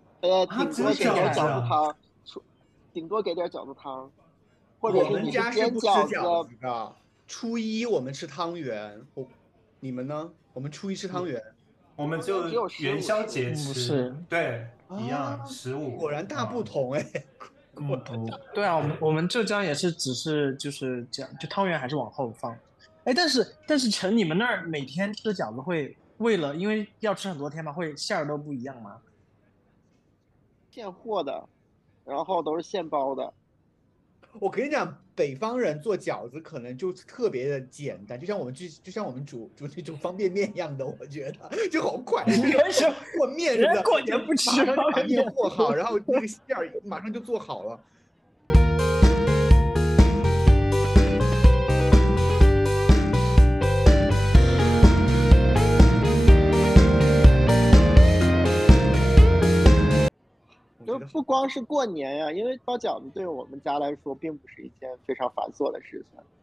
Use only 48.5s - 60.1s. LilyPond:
<<
  \new Staff \with { instrumentName = "Lead electric guitar" } { \time 4/4 \key f \dorian \tempo 4 = 124 bes'2 r2 | g'8. b'8 b'8 c''16 c''8. b'16 g'8. aes'16 | g'4 r4. c''8 d''8 b'8 | bes'8 bes'4. c''8 bes'4 aes'8 |
g'8. bes'8. bes'8 c''8 d''4 ees''8~ | ees''8 c''4 bes'8 bes'4 c''4 | }
  \new Staff \with { instrumentName = "Clean electric guitar" } { \time 4/4 \key f \dorian <f' bes'>8 <aes' c''>8 <f' bes'>8 <aes' c''>8 <f' bes'>8 <f' aes'>8 <f' bes'>8 <g' bes'>8 | <d' g'>8 <g' b'>8 <d' g'>8 <aes' c''>8 <g' b'>8 <ees' g'>8 <g' b'>8 <g' b'>8 | <d' g'>8 <g' b'>8 <d' g'>8 <g' b'>8 <d' g'>8 <g' b'>8 <d' g'>8 <g' b'>8 | <c' f'>8 <f' aes'>8 <f' bes'>4. <f' aes'>8 <f' bes'>4 |
<ees' g'>8 <g' bes'>8 <g' c''>4. <g' bes'>8 <aes' c''>4 | <c' f'>8 <f' aes'>8 <f' bes'>4. <f' aes'>8 <aes' c''>4 | }
  \new Staff \with { instrumentName = "Overdriven electric guitar" } { \clef bass \time 4/4 \key f \dorian r1 | r1 | r1 | <f, c ees bes ees'>8 <ees bes ees'>8 <c ees bes ees'>8 <ees bes ees'>8 <f, c ees bes ees'>8 <ees bes ees'>8 <c ees bes ees'>8 <ees bes ees'>8 |
<ees g bes d'>8 <g bes d'>8 <ees g bes d'>8 <g bes d'>8 <ees g bes d'>8 <g bes d'>8 <ees g bes d'>8 <ees aes ees'>8 | <f, c ees aes ees'>8 <ees aes ees'>8 <c ees aes ees'>8 <ees aes ees'>8 <f, c ees aes ees'>8 <ees aes ees'>8 <c ees aes ees'>8 <ees aes ees'>8 | }
  \new Staff \with { instrumentName = "Picked electric bass" } { \clef bass \time 4/4 \key f \dorian ees,4. d,4 ees,4 f,,8 | g,,4. b,,4 c,8 b,,8 f,,8 | g,,4. b,,4 g,,4 g,,8 | f,,4 f,,8 c,8 c,8 aes,,8 bes,,8 d,8 |
ees,4 ees,8 d,8 c,8 bes,,8 ees,8 f,8~ | f,4 c,8 c,8 f,8 f,8 ees,8 d,8 | }
  \new DrumStaff \with { instrumentName = "Drums" } \drummode { \time 4/4 <hh bd>8 hho8 <hh bd sn>8 hho8 <hh bd>8 hho8 <hh bd sn>8 hho8 | <hh bd>8 hho8 <hh bd sn>8 hho8 <hh bd>8 hho8 <hh bd sn>8 hho8 | <hh bd>8 hho8 <hh bd sn>8 hho8 <hh bd>8 hho8 <hh bd sn>8 hho8 | <cymc bd>8 hho8 <hh bd sn>8 hho8 <hh bd>8 hho8 <hh bd sn>8 hho8 |
<hh bd>8 hho8 <hh bd sn>8 hho8 <hh bd>8 hho8 <hh bd sn>8 <hho bd>8 | hh8 hho8 <hh bd sn>8 hho8 <hh bd>8 hho8 <hh bd sn>8 hho8 | }
>>